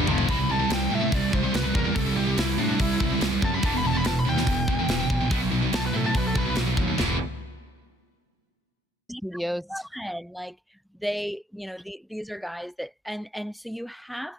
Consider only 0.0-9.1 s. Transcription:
0.07 F1 F2 C3 F3, floor tom
0.18 floor tom
0.28 C2 C3 G3 C4 B5, kick, open hi-hat
0.38 C3 G3
0.49 C2 C3 G3 A5
0.60 C3 G3
0.70 C2 C3 G3 G5, snare, open hi-hat
0.91 A2 C3 G3 E5
1.01 C3 G3
1.12 C2 C3 G3 D5, kick, open hi-hat
1.33 C2 C3 G3 C5, kick
1.44 C3 G3
1.54 C2 C3 G3 B4, snare, open hi-hat
1.64 C3 G3
1.75 E2 C3 G3 A#4, kick
1.85 C3 G3
1.96 C2 C3 G3 A4, kick, open hi-hat
2.06 C3 G3
2.16 C2 C3 G3 G4
2.27 C3 G3
2.38 C2 C3 G3 E4, snare, open hi-hat
2.58 A2 C3 G3 D4
2.69 C3 G3
2.79 C2 C3 G3 E4, kick, open hi-hat
3.00 C2 C3 G3, kick
3.12 C3 G3
3.21 C2 C3 G3, snare, open hi-hat
3.32 C3 G3
3.42 F#2 C3 G3 A5, kick
3.54 C3 G3 B5
3.63 E1 E2 B2 E3 A5, kick, open hi-hat
3.75 E2 B2 B5
3.84 E1 E2 B2 A5
3.95 E2 B2 B5
4.05 E1 E2 B2 A5, snare, open hi-hat
4.19 B5
4.26 D#2 E2 B2 G5
4.37 E2 B2, snare
4.47 E1 E2 B2, kick, open hi-hat
4.67 E1 E2 B2, kick
4.79 E2 B2
4.89 E1 E2 B2, snare, open hi-hat
5.00 E2 B2
5.10 A#1 E2 B2, kick
5.21 E2 B2
5.31 B1 B2 F#3 B3, kick, open hi-hat
5.41 B2 F#3
5.51 B1 B2 F#3
5.63 B2 F#3
5.73 B1 B2 F#3 A5, snare, open hi-hat
5.86 B4
5.93 A2 B2 F#3 A4
6.04 B2 F#3 A5
6.14 B1 B2 F#3 B4, kick, open hi-hat
6.27 A4
6.35 B1 B2 F#3 B4, kick
6.46 B2 F#3
6.56 B1 B2 F#3, snare, open hi-hat
6.66 B2 F#3
6.77 D#2 B2 F#3, kick
6.87 B2 F#3
6.98 E1 E2 B2 E3, snare, floor tom, splash

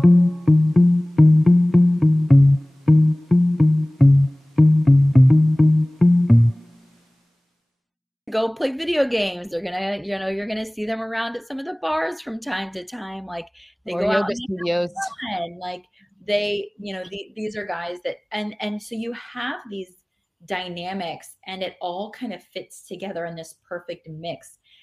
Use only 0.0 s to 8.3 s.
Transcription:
0.04 F3
0.47 D#3
0.76 F3
1.18 D#3
1.46 F3
1.74 F3
2.02 D#3
2.31 C#3
2.88 D#3
3.31 F3
3.60 D#3
4.01 C#3
4.58 D#3
4.87 C#3
5.15 C3
5.30 D#3
5.59 D#3
6.01 F3
6.30 A#2

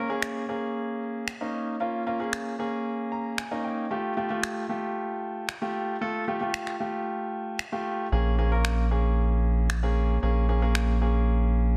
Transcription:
0.09 A#3 C#4 G#4
0.22 finger snap
0.49 A#3 C#4 G#4
1.28 finger snap
1.41 A#3 C#4 D#4
1.80 A#3 C#4 F4
2.06 A#3 C#4 F4
2.20 A#3 C#4 G#4
2.33 finger snap
2.59 A#3 C#4 G#4
3.12 A#5
3.38 G#5, finger snap
3.51 A#3 C#4 D#4
3.64 G5
3.91 A3 F4 G4
4.17 A3 F4 G4
4.30 A3 F4 G4
4.43 finger snap
4.69 A3 F4 G4
5.49 finger snap
5.62 A3 F4 G4
6.01 A3 F4 A4
6.28 A3 F4 G4
6.41 A3 F4 G4
6.54 finger snap
6.67 finger snap
6.80 A3 F4 G4
7.59 finger snap
7.72 A3 F4 G4
8.12 A#1 A#3 C#4 G#4
8.38 A#3 C#4 G#4
8.51 A#3 C#4 A#4
8.65 finger snap
8.91 A#3 C#4 G#4
9.70 finger snap
9.83 A#3 C#4 G#4
10.22 A#1 A#3 C#4 G#4
10.49 A#3 C#4 G#4
10.62 A#3 C#4 G#4
10.75 finger snap
11.01 A#3 C#4 G#4

